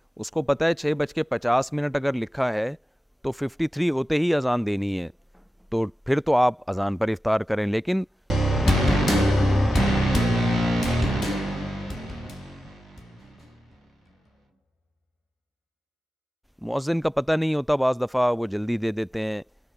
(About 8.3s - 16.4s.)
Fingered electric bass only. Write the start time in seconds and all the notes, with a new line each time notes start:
Already playing: C1
8.68 F#1
8.88 G1
9.08 C1
9.76 C1
10.15 A#1
10.84 D#1
11.02 C1
11.24 G1
11.90 F1
12.10 D#1
12.30 F#1
12.65 G1
12.97 A#1
13.18 C1
13.37 D#1
13.71 C#1
14.06 F#1
14.26 C#1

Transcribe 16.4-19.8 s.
مؤذن کا پتہ نہیں ہوتا بعض دفعہ وہ جلدی دے دیتے ہیں